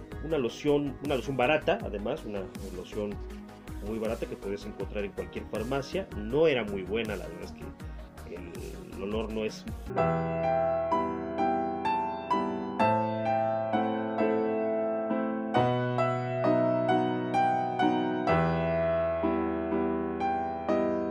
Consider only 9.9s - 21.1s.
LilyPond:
<<
  \new Staff \with { instrumentName = "Grand piano" } { \time 6/8 \key e \minor \tempo 4. = 43 << { e''8 g''8 b''8 g''8 a''8 b''8 | a''8 g''8 fis''8 e''4 r8 | fis''8 e''8 dis''8 fis''8 g''8 fis''8 | e''2 g''8 dis''8 | } \\ { <g' b'>4. r4. | <c'' e''>4. <a' c''>4. | <b' dis''>4. r4. | <g' b'>2 r4 | } >> }
  \new Staff \with { instrumentName = "Grand piano" } { \time 6/8 \key e \minor e,4 <g b e'>8 <g b e'>4 <g b e'>8 | a,4 <a c' e'>8 <a c' e'>4 <a c' e'>8 | b,4 <fis b dis'>8 <fis b dis'>4 <fis b dis'>8 | e,4 <g b e'>8 <g b e'>4 <g b e'>8 | }
>>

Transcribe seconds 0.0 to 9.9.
una loción, una loción barata, además, una loción muy barata que puedes encontrar en cualquier farmacia. No era muy buena, la verdad es que el, olor no es...